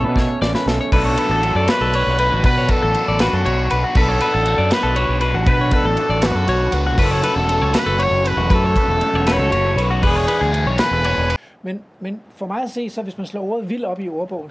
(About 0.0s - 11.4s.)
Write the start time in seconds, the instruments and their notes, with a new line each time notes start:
Already playing: clean electric guitar B2 F#3 A3 C#4, trumpet A4
0.03 fingered electric bass B2, clean electric guitar B4
0.16 clean electric guitar C#4 C#5, kick, snare
0.41 fingered electric bass A1, clean electric guitar C#4 D5, snare
0.55 clean electric guitar B4, snare
0.66 fingered electric bass B1, clean electric guitar A3 A4, snare
0.81 clean electric guitar C#5
0.92 fingered electric bass B1, overdriven electric guitar F#3 B3 D4 F#4, trumpet A4, clean electric guitar B4, kick, crash
1.05 clean electric guitar C#5
1.17 overdriven electric guitar F#3 B3 D4 F#4, clean electric guitar B4, ride
1.29 fingered electric bass A1, clean electric guitar A4
1.42 overdriven electric guitar F#3 B3 D4 F#4, ride
1.55 fingered electric bass F#2, clean electric guitar D5
1.67 overdriven electric guitar F#3 B3 D4 F#4, clean electric guitar B4, trumpet B4, snare, ride
1.81 fingered electric bass B1, clean electric guitar A4
1.93 overdriven electric guitar F#3 B3 D4 F#4, clean electric guitar C#5, ride
2.07 fingered electric bass B1
2.19 overdriven electric guitar F#3 B3 D4 F#4, clean electric guitar B4, ride
2.32 fingered electric bass A1, clean electric guitar F#4
2.44 fingered electric bass B2, overdriven electric guitar F#3 B3 D4 F#4, trumpet B4, clean electric guitar B4, kick, ride
2.58 clean electric guitar C#5
2.69 overdriven electric guitar F#3 B3 D4 F#4, trumpet A4, clean electric guitar B4, kick, ride
2.83 fingered electric bass A1, clean electric guitar A4
2.94 overdriven electric guitar F#3 B3 D4 F#4, ride
3.08 fingered electric bass A1, clean electric guitar D5
3.19 overdriven electric guitar F#3 B3 D4 F#4, trumpet F#4, clean electric guitar B4, snare, ride
3.33 fingered electric bass F#2, clean electric guitar A4
3.45 fingered electric bass B1, overdriven electric guitar F#3 B3 D4 F#4, clean electric guitar C#5, ride
3.70 fingered electric bass B1, overdriven electric guitar F#3 B3 D4 F#4, clean electric guitar B4, ride
3.84 clean electric guitar F#4
3.95 fingered electric bass B1, overdriven electric guitar F#3 B3 D4 F#4, trumpet A4, clean electric guitar B4, kick, crash
4.09 clean electric guitar C#5
4.20 overdriven electric guitar F#3 B3 D4 F#4, clean electric guitar B4, ride
4.34 fingered electric bass A1, clean electric guitar A4
4.45 overdriven electric guitar F#3 B3 D4 F#4, ride
4.58 fingered electric bass F#2, clean electric guitar D5
4.70 overdriven electric guitar F#3 B3 D4 F#4, clean electric guitar B4, trumpet B4, snare, ride
4.83 fingered electric bass B1, clean electric guitar A4
4.95 overdriven electric guitar F#3 B3 D4 F#4, clean electric guitar C#5, ride
5.09 fingered electric bass B1
5.21 overdriven electric guitar F#3 B3 D4 F#4, clean electric guitar B4, ride
5.34 fingered electric bass A1, clean electric guitar F#4
5.46 fingered electric bass B2, overdriven electric guitar F#3 B3 D4 F#4, clean electric guitar B4, trumpet B4, kick, ride
5.61 clean electric guitar C#5
5.71 overdriven electric guitar F#3 B3 D4 F#4, trumpet A4, clean electric guitar B4, kick, ride
5.84 fingered electric bass A1, clean electric guitar A4
5.97 overdriven electric guitar F#3 B3 D4 F#4, ride
6.09 fingered electric bass A1, clean electric guitar D5
6.21 overdriven electric guitar F#3 B3 D4 F#4, clean electric guitar B4, snare, ride
6.26 trumpet F#4
6.35 fingered electric bass F#2, clean electric guitar A4
6.47 fingered electric bass B1, overdriven electric guitar F#3 B3 D4 F#4, clean electric guitar C#5, ride
6.72 fingered electric bass C#2, overdriven electric guitar F#3 B3 D4 F#4, clean electric guitar B4, ride
6.87 clean electric guitar F#4
6.97 fingered electric bass F#1, overdriven electric guitar F#3 A3 C#4 F#4, trumpet A4, clean electric guitar B4, kick, crash
7.11 clean electric guitar C#5
7.23 overdriven electric guitar F#3 A3 C#4 F#4, clean electric guitar B4, ride
7.36 fingered electric bass E1, clean electric guitar A4
7.48 overdriven electric guitar F#3 A3 C#4 F#4, ride
7.62 fingered electric bass C#2, clean electric guitar C#5
7.73 overdriven electric guitar F#3 A3 C#4 F#4, clean electric guitar B4, snare, ride
7.79 trumpet B4
7.86 fingered electric bass F#1, clean electric guitar A4
7.98 overdriven electric guitar F#3 A3 C#4 F#4, clean electric guitar C#5, ride
8.03 trumpet C#5
8.11 fingered electric bass F#1
8.24 overdriven electric guitar F#3 A3 C#4 F#4, clean electric guitar B4, trumpet B4, ride
8.37 fingered electric bass E1, clean electric guitar F#4
8.49 fingered electric bass F#2, overdriven electric guitar F#3 A3 C#4 F#4, clean electric guitar B4, kick, ride
8.53 trumpet A4
8.64 clean electric guitar C#5
8.76 overdriven electric guitar F#3 A3 C#4 F#4, clean electric guitar B4, kick, ride
8.88 fingered electric bass E1, clean electric guitar A4
9.01 overdriven electric guitar F#3 A3 C#4 F#4, ride
9.13 fingered electric bass E1, clean electric guitar C#5
9.26 overdriven electric guitar F#3 A3 C#4 F#4, clean electric guitar B4, snare, ride
9.32 trumpet C#5
9.38 fingered electric bass C#2, clean electric guitar A4
9.51 fingered electric bass F#1, overdriven electric guitar F#3 A3 C#4 F#4, clean electric guitar C#5, ride
9.76 fingered electric bass B1, overdriven electric guitar F#3 A3 C#4 F#4, clean electric guitar B4, ride
9.91 clean electric guitar F#4
10.02 fingered electric bass E1, overdriven electric guitar E3 B3 D4 G#4, clean electric guitar B4, kick, crash
10.07 trumpet G#4
10.16 clean electric guitar C#5
10.27 overdriven electric guitar E3 B3 D4 G#4, clean electric guitar B4, ride
10.41 fingered electric bass D2, clean electric guitar G#4
10.52 overdriven electric guitar E3 B3 D4 G#4, ride
10.66 fingered electric bass B1, clean electric guitar C#5
10.78 overdriven electric guitar E3 B3 D4 G#4, trumpet B4, clean electric guitar B4, snare, ride
10.91 fingered electric bass E1, clean electric guitar A4
11.04 overdriven electric guitar E3 B3 D4 G#4, clean electric guitar C#5, ride
11.17 fingered electric bass E1
11.30 overdriven electric guitar E3 B3 D4 G#4, clean electric guitar B4, ride